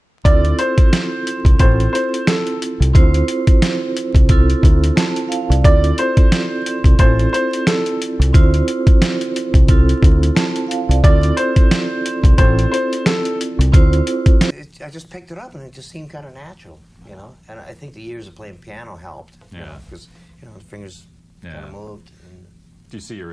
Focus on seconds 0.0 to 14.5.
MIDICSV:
0, 0, Header, 1, 5, 480
1, 0, Start_track
1, 0, Key_signature, -1, "minor"
1, 0, Tempo, 674157
1, 179, Time_signature, 4, 2, 24, 8
1, 10328, End_track
2, 0, Start_track
2, 0, Title_t, "Upright piano"
2, 0, Program_c, 0, 0
2, 178, Note_on_c, 0, 74, 110
2, 394, Note_off_c, 0, 74, 0
2, 418, Note_on_c, 0, 72, 91
2, 1110, Note_off_c, 0, 72, 0
2, 1139, Note_on_c, 0, 72, 84
2, 1355, Note_off_c, 0, 72, 0
2, 1373, Note_on_c, 0, 72, 83
2, 1592, Note_off_c, 0, 72, 0
2, 1622, Note_on_c, 0, 69, 78
2, 1836, Note_off_c, 0, 69, 0
2, 4021, Note_on_c, 0, 74, 107
2, 4236, Note_off_c, 0, 74, 0
2, 4263, Note_on_c, 0, 72, 94
2, 4953, Note_off_c, 0, 72, 0
2, 4980, Note_on_c, 0, 72, 93
2, 5196, Note_off_c, 0, 72, 0
2, 5218, Note_on_c, 0, 72, 92
2, 5434, Note_off_c, 0, 72, 0
2, 5465, Note_on_c, 0, 69, 82
2, 5678, Note_off_c, 0, 69, 0
2, 7859, Note_on_c, 0, 74, 116
2, 8075, Note_off_c, 0, 74, 0
2, 8094, Note_on_c, 0, 72, 91
2, 8788, Note_off_c, 0, 72, 0
2, 8814, Note_on_c, 0, 72, 89
2, 9032, Note_off_c, 0, 72, 0
2, 9053, Note_on_c, 0, 72, 90
2, 9272, Note_off_c, 0, 72, 0
2, 9302, Note_on_c, 0, 69, 88
2, 9517, Note_off_c, 0, 69, 0
2, 10328, End_track
3, 0, Start_track
3, 0, Title_t, "Vibraphone"
3, 0, Program_c, 1, 11
3, 174, Note_on_c, 1, 60, 73
3, 179, Note_on_c, 1, 64, 72
3, 184, Note_on_c, 1, 65, 73
3, 189, Note_on_c, 1, 69, 83
3, 301, Control_c, 1, 64, 127
3, 1089, Note_off_c, 1, 60, 0
3, 1092, Note_off_c, 1, 64, 0
3, 1094, Note_off_c, 1, 65, 0
3, 1097, Note_off_c, 1, 69, 0
3, 1130, Note_on_c, 1, 60, 74
3, 1135, Note_on_c, 1, 64, 67
3, 1139, Note_on_c, 1, 65, 65
3, 1145, Note_on_c, 1, 69, 81
3, 2047, Note_off_c, 1, 60, 0
3, 2050, Note_off_c, 1, 64, 0
3, 2052, Note_off_c, 1, 65, 0
3, 2055, Note_off_c, 1, 69, 0
3, 2088, Note_on_c, 1, 60, 86
3, 2093, Note_on_c, 1, 64, 82
3, 2098, Note_on_c, 1, 65, 82
3, 2103, Note_on_c, 1, 72, 105
3, 3006, Note_off_c, 1, 60, 0
3, 3009, Note_off_c, 1, 64, 0
3, 3011, Note_off_c, 1, 65, 0
3, 3014, Note_off_c, 1, 72, 0
3, 3059, Note_on_c, 1, 60, 89
3, 3065, Note_on_c, 1, 64, 84
3, 3070, Note_on_c, 1, 65, 76
3, 3074, Note_on_c, 1, 69, 100
3, 3530, Note_on_c, 1, 81, 69
3, 3762, Note_off_c, 1, 81, 0
3, 3764, Note_on_c, 1, 77, 74
3, 3900, Note_off_c, 1, 77, 0
3, 3912, Note_on_c, 1, 74, 67
3, 3972, Note_off_c, 1, 60, 0
3, 3975, Note_off_c, 1, 64, 0
3, 3977, Note_off_c, 1, 65, 0
3, 3980, Note_off_c, 1, 69, 0
3, 4016, Note_on_c, 1, 60, 74
3, 4021, Note_on_c, 1, 64, 71
3, 4026, Note_on_c, 1, 65, 73
3, 4028, Control_c, 1, 64, 0
3, 4031, Note_on_c, 1, 69, 88
3, 4141, Note_off_c, 1, 74, 0
3, 4143, Control_c, 1, 64, 127
3, 4931, Note_off_c, 1, 60, 0
3, 4933, Note_off_c, 1, 64, 0
3, 4936, Note_off_c, 1, 65, 0
3, 4938, Note_off_c, 1, 69, 0
3, 4971, Note_on_c, 1, 60, 75
3, 4977, Note_on_c, 1, 64, 69
3, 4982, Note_on_c, 1, 65, 68
3, 4986, Note_on_c, 1, 69, 83
3, 5888, Note_off_c, 1, 60, 0
3, 5891, Note_off_c, 1, 64, 0
3, 5893, Note_off_c, 1, 65, 0
3, 5895, Note_off_c, 1, 69, 0
3, 5930, Note_on_c, 1, 60, 87
3, 5935, Note_on_c, 1, 64, 84
3, 5940, Note_on_c, 1, 65, 86
3, 5945, Note_on_c, 1, 72, 104
3, 6847, Note_off_c, 1, 60, 0
3, 6850, Note_off_c, 1, 64, 0
3, 6852, Note_off_c, 1, 65, 0
3, 6855, Note_off_c, 1, 72, 0
3, 6899, Note_on_c, 1, 60, 91
3, 6904, Note_on_c, 1, 64, 83
3, 6909, Note_on_c, 1, 65, 77
3, 6914, Note_on_c, 1, 69, 99
3, 7370, Note_on_c, 1, 81, 66
3, 7603, Note_off_c, 1, 81, 0
3, 7605, Note_on_c, 1, 77, 77
3, 7740, Note_off_c, 1, 77, 0
3, 7754, Note_on_c, 1, 74, 69
3, 7812, Note_off_c, 1, 60, 0
3, 7815, Note_off_c, 1, 64, 0
3, 7817, Note_off_c, 1, 65, 0
3, 7819, Note_off_c, 1, 69, 0
3, 7857, Note_on_c, 1, 60, 77
3, 7862, Note_on_c, 1, 64, 69
3, 7866, Note_on_c, 1, 65, 72
3, 7868, Control_c, 1, 64, 0
3, 7872, Note_on_c, 1, 69, 85
3, 7982, Note_off_c, 1, 74, 0
3, 7995, Control_c, 1, 64, 127
3, 8771, Note_off_c, 1, 60, 0
3, 8773, Note_off_c, 1, 64, 0
3, 8776, Note_off_c, 1, 65, 0
3, 8779, Note_off_c, 1, 69, 0
3, 8811, Note_on_c, 1, 60, 77
3, 8816, Note_on_c, 1, 64, 67
3, 8821, Note_on_c, 1, 65, 64
3, 8827, Note_on_c, 1, 69, 83
3, 9728, Note_off_c, 1, 60, 0
3, 9731, Note_off_c, 1, 64, 0
3, 9733, Note_off_c, 1, 65, 0
3, 9736, Note_off_c, 1, 69, 0
3, 9768, Note_on_c, 1, 60, 91
3, 9773, Note_on_c, 1, 64, 81
3, 9778, Note_on_c, 1, 65, 83
3, 9783, Note_on_c, 1, 72, 104
3, 10328, Note_off_c, 1, 60, 0
3, 10328, Note_off_c, 1, 64, 0
3, 10328, Note_off_c, 1, 65, 0
3, 10328, Note_off_c, 1, 72, 0
3, 10328, End_track
4, 0, Start_track
4, 0, Title_t, "Fingered electric bass"
4, 0, Program_c, 2, 33
4, 179, Note_on_c, 2, 38, 106
4, 369, Note_off_c, 2, 38, 0
4, 1031, Note_on_c, 2, 36, 90
4, 1115, Note_off_c, 2, 36, 0
4, 1137, Note_on_c, 2, 33, 95
4, 1327, Note_off_c, 2, 33, 0
4, 1995, Note_on_c, 2, 36, 91
4, 2077, Note_off_c, 2, 36, 0
4, 2099, Note_on_c, 2, 38, 109
4, 2288, Note_off_c, 2, 38, 0
4, 2952, Note_on_c, 2, 36, 88
4, 3225, Note_off_c, 2, 36, 0
4, 3297, Note_on_c, 2, 38, 102
4, 3487, Note_off_c, 2, 38, 0
4, 3915, Note_on_c, 2, 36, 95
4, 3997, Note_off_c, 2, 36, 0
4, 4019, Note_on_c, 2, 38, 109
4, 4209, Note_off_c, 2, 38, 0
4, 4872, Note_on_c, 2, 36, 91
4, 4956, Note_off_c, 2, 36, 0
4, 4977, Note_on_c, 2, 33, 98
4, 5167, Note_off_c, 2, 33, 0
4, 5834, Note_on_c, 2, 36, 97
4, 5917, Note_off_c, 2, 36, 0
4, 5940, Note_on_c, 2, 38, 107
4, 6129, Note_off_c, 2, 38, 0
4, 6792, Note_on_c, 2, 36, 92
4, 7065, Note_off_c, 2, 36, 0
4, 7138, Note_on_c, 2, 38, 101
4, 7328, Note_off_c, 2, 38, 0
4, 7754, Note_on_c, 2, 36, 92
4, 7837, Note_off_c, 2, 36, 0
4, 7859, Note_on_c, 2, 38, 109
4, 8048, Note_off_c, 2, 38, 0
4, 8712, Note_on_c, 2, 36, 91
4, 8796, Note_off_c, 2, 36, 0
4, 8816, Note_on_c, 2, 33, 92
4, 9007, Note_off_c, 2, 33, 0
4, 9675, Note_on_c, 2, 36, 95
4, 9757, Note_off_c, 2, 36, 0
4, 9779, Note_on_c, 2, 38, 108
4, 9969, Note_off_c, 2, 38, 0
4, 10328, End_track
5, 0, Start_track
5, 0, Title_t, "Drums"
5, 179, Note_on_c, 9, 36, 125
5, 183, Note_on_c, 9, 42, 84
5, 250, Note_off_c, 9, 36, 0
5, 254, Note_off_c, 9, 42, 0
5, 318, Note_on_c, 9, 42, 38
5, 389, Note_off_c, 9, 42, 0
5, 417, Note_on_c, 9, 42, 75
5, 489, Note_off_c, 9, 42, 0
5, 553, Note_on_c, 9, 36, 94
5, 553, Note_on_c, 9, 42, 53
5, 624, Note_off_c, 9, 36, 0
5, 624, Note_off_c, 9, 42, 0
5, 661, Note_on_c, 9, 38, 123
5, 662, Note_on_c, 9, 42, 106
5, 732, Note_off_c, 9, 38, 0
5, 733, Note_off_c, 9, 42, 0
5, 904, Note_on_c, 9, 42, 75
5, 975, Note_off_c, 9, 42, 0
5, 1032, Note_on_c, 9, 36, 88
5, 1040, Note_on_c, 9, 42, 55
5, 1103, Note_off_c, 9, 36, 0
5, 1112, Note_off_c, 9, 42, 0
5, 1135, Note_on_c, 9, 42, 77
5, 1137, Note_on_c, 9, 36, 96
5, 1206, Note_off_c, 9, 42, 0
5, 1208, Note_off_c, 9, 36, 0
5, 1282, Note_on_c, 9, 42, 37
5, 1353, Note_off_c, 9, 42, 0
5, 1389, Note_on_c, 9, 42, 71
5, 1460, Note_off_c, 9, 42, 0
5, 1524, Note_on_c, 9, 42, 55
5, 1595, Note_off_c, 9, 42, 0
5, 1619, Note_on_c, 9, 38, 116
5, 1624, Note_on_c, 9, 42, 93
5, 1690, Note_off_c, 9, 38, 0
5, 1695, Note_off_c, 9, 42, 0
5, 1757, Note_on_c, 9, 42, 36
5, 1828, Note_off_c, 9, 42, 0
5, 1866, Note_on_c, 9, 42, 78
5, 1938, Note_off_c, 9, 42, 0
5, 2009, Note_on_c, 9, 42, 60
5, 2080, Note_off_c, 9, 42, 0
5, 2099, Note_on_c, 9, 36, 117
5, 2103, Note_on_c, 9, 42, 86
5, 2170, Note_off_c, 9, 36, 0
5, 2174, Note_off_c, 9, 42, 0
5, 2238, Note_on_c, 9, 42, 38
5, 2309, Note_off_c, 9, 42, 0
5, 2337, Note_on_c, 9, 42, 79
5, 2408, Note_off_c, 9, 42, 0
5, 2472, Note_on_c, 9, 42, 54
5, 2473, Note_on_c, 9, 36, 94
5, 2543, Note_off_c, 9, 42, 0
5, 2544, Note_off_c, 9, 36, 0
5, 2579, Note_on_c, 9, 38, 125
5, 2580, Note_on_c, 9, 42, 102
5, 2650, Note_off_c, 9, 38, 0
5, 2651, Note_off_c, 9, 42, 0
5, 2824, Note_on_c, 9, 42, 75
5, 2895, Note_off_c, 9, 42, 0
5, 2952, Note_on_c, 9, 36, 88
5, 2959, Note_on_c, 9, 42, 53
5, 3023, Note_off_c, 9, 36, 0
5, 3031, Note_off_c, 9, 42, 0
5, 3054, Note_on_c, 9, 42, 77
5, 3057, Note_on_c, 9, 36, 91
5, 3125, Note_off_c, 9, 42, 0
5, 3128, Note_off_c, 9, 36, 0
5, 3202, Note_on_c, 9, 42, 37
5, 3273, Note_off_c, 9, 42, 0
5, 3297, Note_on_c, 9, 36, 89
5, 3309, Note_on_c, 9, 42, 73
5, 3369, Note_off_c, 9, 36, 0
5, 3380, Note_off_c, 9, 42, 0
5, 3443, Note_on_c, 9, 42, 55
5, 3514, Note_off_c, 9, 42, 0
5, 3539, Note_on_c, 9, 38, 119
5, 3544, Note_on_c, 9, 42, 92
5, 3610, Note_off_c, 9, 38, 0
5, 3615, Note_off_c, 9, 42, 0
5, 3676, Note_on_c, 9, 42, 36
5, 3747, Note_off_c, 9, 42, 0
5, 3786, Note_on_c, 9, 42, 81
5, 3858, Note_off_c, 9, 42, 0
5, 3928, Note_on_c, 9, 42, 60
5, 3999, Note_off_c, 9, 42, 0
5, 4019, Note_on_c, 9, 36, 123
5, 4022, Note_on_c, 9, 42, 84
5, 4090, Note_off_c, 9, 36, 0
5, 4093, Note_off_c, 9, 42, 0
5, 4158, Note_on_c, 9, 42, 37
5, 4229, Note_off_c, 9, 42, 0
5, 4257, Note_on_c, 9, 42, 76
5, 4329, Note_off_c, 9, 42, 0
5, 4393, Note_on_c, 9, 42, 55
5, 4394, Note_on_c, 9, 36, 96
5, 4464, Note_off_c, 9, 42, 0
5, 4465, Note_off_c, 9, 36, 0
5, 4500, Note_on_c, 9, 38, 127
5, 4501, Note_on_c, 9, 42, 104
5, 4571, Note_off_c, 9, 38, 0
5, 4572, Note_off_c, 9, 42, 0
5, 4744, Note_on_c, 9, 42, 77
5, 4815, Note_off_c, 9, 42, 0
5, 4872, Note_on_c, 9, 36, 89
5, 4881, Note_on_c, 9, 42, 53
5, 4943, Note_off_c, 9, 36, 0
5, 4952, Note_off_c, 9, 42, 0
5, 4975, Note_on_c, 9, 42, 78
5, 4977, Note_on_c, 9, 36, 94
5, 5047, Note_off_c, 9, 42, 0
5, 5048, Note_off_c, 9, 36, 0
5, 5122, Note_on_c, 9, 42, 37
5, 5193, Note_off_c, 9, 42, 0
5, 5229, Note_on_c, 9, 42, 73
5, 5300, Note_off_c, 9, 42, 0
5, 5364, Note_on_c, 9, 42, 53
5, 5436, Note_off_c, 9, 42, 0
5, 5460, Note_on_c, 9, 38, 118
5, 5465, Note_on_c, 9, 42, 94
5, 5531, Note_off_c, 9, 38, 0
5, 5536, Note_off_c, 9, 42, 0
5, 5598, Note_on_c, 9, 42, 38
5, 5669, Note_off_c, 9, 42, 0
5, 5708, Note_on_c, 9, 42, 81
5, 5779, Note_off_c, 9, 42, 0
5, 5851, Note_on_c, 9, 42, 60
5, 5922, Note_off_c, 9, 42, 0
5, 5940, Note_on_c, 9, 36, 119
5, 5944, Note_on_c, 9, 42, 87
5, 6011, Note_off_c, 9, 36, 0
5, 6016, Note_off_c, 9, 42, 0
5, 6079, Note_on_c, 9, 42, 37
5, 6150, Note_off_c, 9, 42, 0
5, 6179, Note_on_c, 9, 42, 79
5, 6250, Note_off_c, 9, 42, 0
5, 6314, Note_on_c, 9, 36, 100
5, 6314, Note_on_c, 9, 42, 54
5, 6385, Note_off_c, 9, 36, 0
5, 6385, Note_off_c, 9, 42, 0
5, 6420, Note_on_c, 9, 38, 124
5, 6421, Note_on_c, 9, 42, 106
5, 6491, Note_off_c, 9, 38, 0
5, 6492, Note_off_c, 9, 42, 0
5, 6559, Note_on_c, 9, 42, 37
5, 6630, Note_off_c, 9, 42, 0
5, 6665, Note_on_c, 9, 42, 74
5, 6736, Note_off_c, 9, 42, 0
5, 6792, Note_on_c, 9, 36, 91
5, 6800, Note_on_c, 9, 42, 52
5, 6863, Note_off_c, 9, 36, 0
5, 6871, Note_off_c, 9, 42, 0
5, 6895, Note_on_c, 9, 42, 74
5, 6897, Note_on_c, 9, 36, 95
5, 6966, Note_off_c, 9, 42, 0
5, 6968, Note_off_c, 9, 36, 0
5, 7043, Note_on_c, 9, 42, 38
5, 7114, Note_off_c, 9, 42, 0
5, 7138, Note_on_c, 9, 36, 90
5, 7150, Note_on_c, 9, 42, 70
5, 7209, Note_off_c, 9, 36, 0
5, 7221, Note_off_c, 9, 42, 0
5, 7285, Note_on_c, 9, 42, 54
5, 7356, Note_off_c, 9, 42, 0
5, 7379, Note_on_c, 9, 38, 114
5, 7384, Note_on_c, 9, 42, 92
5, 7451, Note_off_c, 9, 38, 0
5, 7456, Note_off_c, 9, 42, 0
5, 7517, Note_on_c, 9, 42, 37
5, 7588, Note_off_c, 9, 42, 0
5, 7626, Note_on_c, 9, 42, 81
5, 7697, Note_off_c, 9, 42, 0
5, 7769, Note_on_c, 9, 42, 60
5, 7840, Note_off_c, 9, 42, 0
5, 7859, Note_on_c, 9, 36, 120
5, 7863, Note_on_c, 9, 42, 86
5, 7930, Note_off_c, 9, 36, 0
5, 7934, Note_off_c, 9, 42, 0
5, 7998, Note_on_c, 9, 42, 39
5, 8069, Note_off_c, 9, 42, 0
5, 8098, Note_on_c, 9, 42, 77
5, 8169, Note_off_c, 9, 42, 0
5, 8232, Note_on_c, 9, 42, 53
5, 8233, Note_on_c, 9, 36, 94
5, 8304, Note_off_c, 9, 36, 0
5, 8304, Note_off_c, 9, 42, 0
5, 8340, Note_on_c, 9, 38, 126
5, 8340, Note_on_c, 9, 42, 104
5, 8411, Note_off_c, 9, 38, 0
5, 8412, Note_off_c, 9, 42, 0
5, 8584, Note_on_c, 9, 42, 79
5, 8655, Note_off_c, 9, 42, 0
5, 8712, Note_on_c, 9, 36, 91
5, 8720, Note_on_c, 9, 42, 54
5, 8783, Note_off_c, 9, 36, 0
5, 8791, Note_off_c, 9, 42, 0
5, 8816, Note_on_c, 9, 42, 80
5, 8817, Note_on_c, 9, 36, 95
5, 8887, Note_off_c, 9, 42, 0
5, 8888, Note_off_c, 9, 36, 0
5, 8962, Note_on_c, 9, 42, 38
5, 9033, Note_off_c, 9, 42, 0
5, 9069, Note_on_c, 9, 42, 71
5, 9140, Note_off_c, 9, 42, 0
5, 9204, Note_on_c, 9, 42, 54
5, 9276, Note_off_c, 9, 42, 0
5, 9299, Note_on_c, 9, 38, 121
5, 9304, Note_on_c, 9, 42, 90
5, 9370, Note_off_c, 9, 38, 0
5, 9375, Note_off_c, 9, 42, 0
5, 9436, Note_on_c, 9, 42, 37
5, 9508, Note_off_c, 9, 42, 0
5, 9547, Note_on_c, 9, 42, 81
5, 9618, Note_off_c, 9, 42, 0
5, 9689, Note_on_c, 9, 42, 61
5, 9760, Note_off_c, 9, 42, 0
5, 9779, Note_on_c, 9, 36, 123
5, 9784, Note_on_c, 9, 42, 87
5, 9851, Note_off_c, 9, 36, 0
5, 9855, Note_off_c, 9, 42, 0
5, 9918, Note_on_c, 9, 42, 37
5, 9990, Note_off_c, 9, 42, 0
5, 10018, Note_on_c, 9, 42, 78
5, 10089, Note_off_c, 9, 42, 0
5, 10153, Note_on_c, 9, 42, 54
5, 10154, Note_on_c, 9, 36, 98
5, 10224, Note_off_c, 9, 42, 0
5, 10225, Note_off_c, 9, 36, 0
5, 10260, Note_on_c, 9, 38, 127
5, 10261, Note_on_c, 9, 42, 103
5, 10328, Note_off_c, 9, 38, 0
5, 10328, Note_off_c, 9, 42, 0
5, 10328, End_track
0, 0, End_of_file